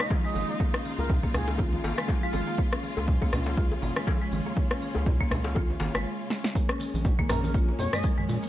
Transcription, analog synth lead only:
0.00 0.10 D#5 medium
0.25 0.47 D#5 medium
0.50 0.60 D#5 medium
0.99 1.09 A#4 medium
1.35 1.48 G#4 medium
2.23 2.59 F4 medium
7.30 7.39 A#4 medium
7.43 7.50 A#4 medium
7.79 7.90 C#5 medium
7.93 8.03 D#5 medium

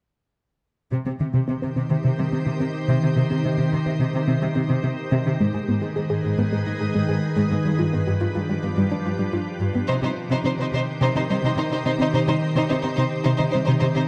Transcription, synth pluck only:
0.92 1.00 C3 medium
1.06 1.15 C4 soft
1.20 1.28 D#3 soft
1.34 1.42 C3 medium
1.48 1.56 C4 soft
1.62 1.70 C4 soft
1.76 1.85 C3 medium
1.91 1.99 D#3 soft
2.05 2.13 C3 medium
2.19 2.27 G3 soft
2.33 2.41 C4 soft
2.46 2.55 C3 medium
2.60 2.68 C4 soft
2.88 2.97 C3 medium
3.02 3.10 D#3 soft
3.16 3.25 C3 medium
3.30 3.39 C4 soft
3.44 3.52 D#3 soft
3.58 3.66 C3 medium
3.72 3.80 C4 soft
3.86 3.94 C4 soft
4.00 4.08 C3 medium
4.14 4.22 D#3 soft
4.28 4.36 C3 medium
4.42 4.50 G3 soft
4.56 4.64 C4 soft
4.69 4.78 C3 medium
4.84 4.92 C4 soft
5.12 5.20 C3 medium
5.26 5.35 D#3 soft
5.40 5.49 G#3 medium
5.54 5.63 G#4 soft
5.69 5.77 B3 soft
5.82 5.90 G#3 medium
5.96 6.04 G#4 medium
6.10 6.18 G#4 medium
6.25 6.33 G#3 medium
6.39 6.47 B3 soft
6.52 6.61 G#3 medium
6.67 6.75 D#4 soft
6.81 6.89 G#4 soft
6.95 7.03 G#3 medium
7.09 7.17 G#4 soft
7.37 7.45 G#3 medium
7.51 7.59 B3 medium
7.65 7.74 G3 medium
7.79 7.87 F4 soft
7.93 8.01 B3 soft
8.07 8.15 G3 medium
8.21 8.29 F4 medium
8.35 8.43 F4 soft
8.49 8.57 G3 medium
8.64 8.72 B3 soft
8.78 8.86 G3 medium
8.91 9.00 D4 soft
9.06 9.14 F4 soft
9.19 9.27 G3 medium
9.33 9.42 F4 soft
9.61 9.69 G3 medium
9.75 9.84 B3 soft
9.89 9.97 C3 medium
10.03 10.11 G3 soft
10.31 10.40 C3 medium
10.45 10.54 C4 soft
10.59 10.68 C4 soft
10.74 10.82 C3 medium
11.01 11.09 C3 medium
11.16 11.24 D#3 soft
11.30 11.38 G3 soft
11.44 11.52 C3 medium
11.58 11.66 C4 soft
11.72 11.80 C4 soft
11.86 11.94 C3 medium
11.99 12.08 C4 medium
12.14 12.22 C3 medium
12.28 12.36 G3 soft
12.55 12.64 C3 medium
12.70 12.78 C4 medium
12.84 12.92 C4 soft
12.98 13.06 C3 medium
13.26 13.34 C3 medium
13.40 13.48 D#3 medium
13.54 13.63 G3 soft
13.68 13.76 C3 medium
13.82 13.91 C4 soft
13.97 14.05 C4 soft

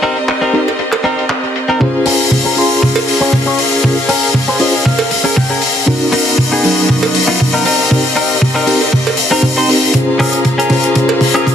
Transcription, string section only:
0.00 1.79 C4 medium
0.00 1.79 G4 medium
0.00 1.77 A#4 medium
0.00 1.77 D#5 medium
1.81 5.84 C#4 medium
1.81 5.84 G#4 medium
1.81 7.62 A#4 medium
1.81 5.84 F5 medium
5.87 7.64 B3 medium
5.87 7.64 F#4 medium
5.87 9.90 D#5 medium
7.65 9.92 C4 medium
7.65 9.92 G4 medium
7.65 9.92 A#4 medium
9.94 11.54 C#4 medium
9.94 11.54 G#4 medium
9.94 11.54 F5 medium
9.94 11.54 A#5 medium

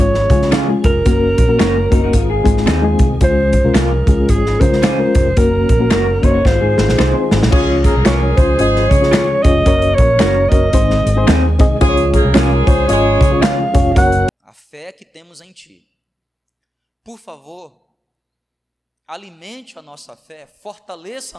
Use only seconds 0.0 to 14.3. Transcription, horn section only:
7.52 7.78 G#3 loud
7.52 7.78 G#4 loud
7.84 8.02 A#3 medium
7.84 8.01 A#4 medium
8.06 8.56 G#3 medium
8.06 8.56 G#4 loud
8.59 9.10 G#3 loud
8.59 9.10 G#4 loud
11.81 12.07 G#3 loud
11.81 12.07 G#4 loud
12.13 12.31 A#3 medium
12.13 12.31 A#4 loud
12.35 12.86 G#3 medium
12.35 12.86 G#4 loud
12.89 13.40 G#3 loud
12.89 13.40 G#4 loud

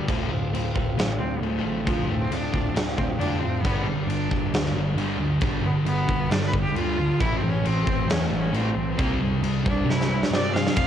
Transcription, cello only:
1.19 1.43 C4 medium
1.42 1.88 A3 medium
1.86 2.11 F3 loud
2.09 2.23 A3 medium
2.21 2.35 C4 medium
2.34 2.77 D4 loud
2.97 3.07 C4 medium
3.18 3.40 D4 loud
3.39 3.62 C4 medium
3.60 3.84 B3 loud
3.83 4.07 G3 medium
4.05 4.51 D4 loud
5.65 5.75 B3 medium
5.86 6.32 B3 loud
6.30 6.46 D4 loud
6.47 6.54 B4 medium
6.63 6.77 G4 medium
6.75 7.22 F4 loud
7.21 7.38 E4 loud
7.37 7.51 C4 medium
7.49 7.67 C#4 medium
7.65 8.11 C4 loud
8.10 8.27 C#4 medium
8.25 8.42 A3 medium
8.40 8.58 C#4 medium
8.56 8.99 C4 medium
9.02 9.11 A#3 medium
9.70 9.91 D4 loud
9.90 10.31 E4 loud
10.31 10.54 D5 loud
10.53 10.75 F5 loud
10.75 10.85 F5 loud

